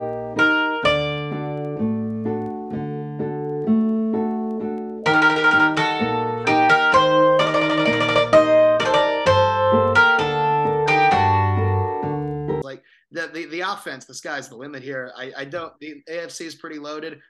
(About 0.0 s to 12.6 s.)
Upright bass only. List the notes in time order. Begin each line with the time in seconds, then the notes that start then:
Already playing: A#1
0.83 D2
1.77 A1
2.71 D2
5.05 D#2
5.99 A#1
6.92 D#2
7.86 A#1
9.26 G2
10.19 D2
11.11 G2
12.03 D2